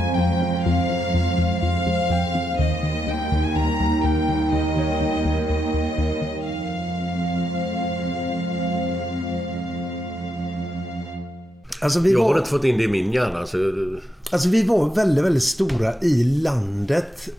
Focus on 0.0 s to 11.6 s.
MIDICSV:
0, 0, Header, 1, 7, 480
1, 0, Start_track
1, 0, Key_signature, -4, "minor"
1, 0, Tempo, 483871
1, 650, Time_signature, 4, 2, 24, 8
1, 11546, End_track
2, 0, Start_track
2, 0, Title_t, "Grand piano"
2, 0, Program_c, 0, 0
2, 0, Control_c, 0, 64, 127
2, 0, Note_on_c, 0, 82, 40
2, 611, Note_off_c, 0, 82, 0
2, 2099, Note_on_c, 0, 79, 40
2, 2588, Control_c, 0, 64, 0
2, 2745, Control_c, 0, 64, 127
2, 3495, Note_off_c, 0, 79, 0
2, 4745, Note_on_c, 0, 73, 34
2, 6137, Note_off_c, 0, 73, 0
2, 6430, Control_c, 0, 64, 0
2, 6561, Control_c, 0, 64, 127
2, 10269, Control_c, 0, 64, 0
2, 11546, End_track
3, 0, Start_track
3, 0, Title_t, "Violin section"
3, 0, Program_c, 1, 48
3, 0, Note_on_c, 1, 80, 65
3, 157, Note_off_c, 1, 80, 0
3, 159, Note_on_c, 1, 79, 57
3, 636, Note_on_c, 1, 77, 64
3, 644, Note_off_c, 1, 79, 0
3, 1583, Note_off_c, 1, 77, 0
3, 1604, Note_on_c, 1, 77, 74
3, 2547, Note_off_c, 1, 77, 0
3, 2573, Note_on_c, 1, 75, 64
3, 3042, Note_off_c, 1, 75, 0
3, 3056, Note_on_c, 1, 79, 64
3, 3413, Note_off_c, 1, 79, 0
3, 3414, Note_on_c, 1, 80, 59
3, 3532, Note_off_c, 1, 80, 0
3, 3532, Note_on_c, 1, 82, 65
3, 4009, Note_on_c, 1, 79, 56
3, 4011, Note_off_c, 1, 82, 0
3, 4489, Note_off_c, 1, 79, 0
3, 4492, Note_on_c, 1, 75, 57
3, 5432, Note_off_c, 1, 75, 0
3, 5449, Note_on_c, 1, 75, 47
3, 6390, Note_off_c, 1, 75, 0
3, 6411, Note_on_c, 1, 77, 40
3, 11004, Note_off_c, 1, 77, 0
3, 11546, End_track
4, 0, Start_track
4, 0, Title_t, "Analog synth pad"
4, 0, Program_c, 2, 89
4, 0, Note_on_c, 2, 56, 51
4, 0, Note_on_c, 2, 60, 54
4, 0, Note_on_c, 2, 72, 53
4, 0, Note_on_c, 2, 77, 55
4, 2531, Note_off_c, 2, 60, 0
4, 2532, Note_off_c, 2, 56, 0
4, 2532, Note_off_c, 2, 72, 0
4, 2532, Note_off_c, 2, 77, 0
4, 2572, Note_on_c, 2, 63, 52
4, 2573, Note_on_c, 2, 55, 52
4, 2573, Note_on_c, 2, 70, 55
4, 2577, Note_on_c, 2, 79, 57
4, 6410, Note_on_c, 2, 56, 51
4, 6410, Note_on_c, 2, 60, 48
4, 6411, Note_off_c, 2, 55, 0
4, 6411, Note_off_c, 2, 63, 0
4, 6411, Note_off_c, 2, 70, 0
4, 6412, Note_on_c, 2, 77, 47
4, 6413, Note_off_c, 2, 79, 0
4, 6413, Note_on_c, 2, 72, 46
4, 11004, Note_off_c, 2, 56, 0
4, 11004, Note_off_c, 2, 60, 0
4, 11005, Note_off_c, 2, 72, 0
4, 11005, Note_off_c, 2, 77, 0
4, 11546, End_track
5, 0, Start_track
5, 0, Title_t, "Synth arpeggio sound"
5, 0, Program_c, 3, 84
5, 176, Note_on_c, 3, 53, 67
5, 318, Note_off_c, 3, 53, 0
5, 414, Note_on_c, 3, 60, 49
5, 557, Note_off_c, 3, 60, 0
5, 652, Note_on_c, 3, 53, 75
5, 795, Note_off_c, 3, 53, 0
5, 1132, Note_on_c, 3, 65, 47
5, 1275, Note_off_c, 3, 65, 0
5, 1371, Note_on_c, 3, 53, 67
5, 1515, Note_off_c, 3, 53, 0
5, 1614, Note_on_c, 3, 65, 53
5, 1757, Note_off_c, 3, 65, 0
5, 1853, Note_on_c, 3, 56, 51
5, 1996, Note_off_c, 3, 56, 0
5, 2093, Note_on_c, 3, 53, 63
5, 2236, Note_off_c, 3, 53, 0
5, 2329, Note_on_c, 3, 60, 50
5, 2473, Note_off_c, 3, 60, 0
5, 2569, Note_on_c, 3, 51, 73
5, 2713, Note_off_c, 3, 51, 0
5, 3051, Note_on_c, 3, 63, 47
5, 3194, Note_off_c, 3, 63, 0
5, 3291, Note_on_c, 3, 51, 68
5, 3435, Note_off_c, 3, 51, 0
5, 3532, Note_on_c, 3, 63, 49
5, 3675, Note_off_c, 3, 63, 0
5, 3771, Note_on_c, 3, 55, 46
5, 3914, Note_off_c, 3, 55, 0
5, 4013, Note_on_c, 3, 51, 62
5, 4156, Note_off_c, 3, 51, 0
5, 4254, Note_on_c, 3, 58, 45
5, 4397, Note_off_c, 3, 58, 0
5, 4491, Note_on_c, 3, 51, 65
5, 4634, Note_off_c, 3, 51, 0
5, 4971, Note_on_c, 3, 63, 45
5, 5115, Note_off_c, 3, 63, 0
5, 5212, Note_on_c, 3, 51, 64
5, 5355, Note_off_c, 3, 51, 0
5, 5448, Note_on_c, 3, 63, 50
5, 5592, Note_off_c, 3, 63, 0
5, 5684, Note_on_c, 3, 55, 44
5, 5829, Note_off_c, 3, 55, 0
5, 5928, Note_on_c, 3, 51, 58
5, 6073, Note_off_c, 3, 51, 0
5, 6169, Note_on_c, 3, 58, 38
5, 6313, Note_off_c, 3, 58, 0
5, 11546, End_track
6, 0, Start_track
6, 0, Title_t, "Analog synth bass"
6, 0, Program_c, 4, 38
6, 174, Note_on_c, 4, 41, 68
6, 317, Note_off_c, 4, 41, 0
6, 415, Note_on_c, 4, 53, 51
6, 557, Note_off_c, 4, 53, 0
6, 655, Note_on_c, 4, 41, 73
6, 797, Note_off_c, 4, 41, 0
6, 888, Note_on_c, 4, 53, 45
6, 1033, Note_off_c, 4, 53, 0
6, 1131, Note_on_c, 4, 41, 50
6, 1275, Note_off_c, 4, 41, 0
6, 1369, Note_on_c, 4, 41, 65
6, 1513, Note_off_c, 4, 41, 0
6, 1608, Note_on_c, 4, 41, 48
6, 1753, Note_off_c, 4, 41, 0
6, 1846, Note_on_c, 4, 41, 51
6, 1991, Note_off_c, 4, 41, 0
6, 2082, Note_on_c, 4, 41, 67
6, 2228, Note_off_c, 4, 41, 0
6, 2331, Note_on_c, 4, 53, 48
6, 2475, Note_off_c, 4, 53, 0
6, 2567, Note_on_c, 4, 39, 76
6, 2711, Note_off_c, 4, 39, 0
6, 2806, Note_on_c, 4, 51, 47
6, 2951, Note_off_c, 4, 51, 0
6, 3047, Note_on_c, 4, 39, 45
6, 3192, Note_off_c, 4, 39, 0
6, 3290, Note_on_c, 4, 39, 60
6, 3434, Note_off_c, 4, 39, 0
6, 3524, Note_on_c, 4, 39, 49
6, 3670, Note_off_c, 4, 39, 0
6, 3769, Note_on_c, 4, 39, 47
6, 3913, Note_off_c, 4, 39, 0
6, 4007, Note_on_c, 4, 39, 70
6, 4151, Note_off_c, 4, 39, 0
6, 4250, Note_on_c, 4, 51, 47
6, 4394, Note_off_c, 4, 51, 0
6, 4484, Note_on_c, 4, 39, 65
6, 4630, Note_off_c, 4, 39, 0
6, 4722, Note_on_c, 4, 51, 43
6, 4869, Note_off_c, 4, 51, 0
6, 4966, Note_on_c, 4, 39, 48
6, 5111, Note_off_c, 4, 39, 0
6, 5204, Note_on_c, 4, 39, 54
6, 5350, Note_off_c, 4, 39, 0
6, 5449, Note_on_c, 4, 39, 43
6, 5593, Note_off_c, 4, 39, 0
6, 5690, Note_on_c, 4, 39, 40
6, 5834, Note_off_c, 4, 39, 0
6, 5931, Note_on_c, 4, 39, 64
6, 6075, Note_off_c, 4, 39, 0
6, 6165, Note_on_c, 4, 51, 43
6, 6310, Note_off_c, 4, 51, 0
6, 11546, End_track
7, 0, Start_track
7, 0, Title_t, "Cello section"
7, 0, Program_c, 5, 48
7, 0, Note_on_c, 5, 41, 41
7, 2533, Note_off_c, 5, 41, 0
7, 2573, Note_on_c, 5, 39, 49
7, 6173, Note_off_c, 5, 39, 0
7, 6414, Note_on_c, 5, 41, 36
7, 11006, Note_off_c, 5, 41, 0
7, 11546, End_track
0, 0, End_of_file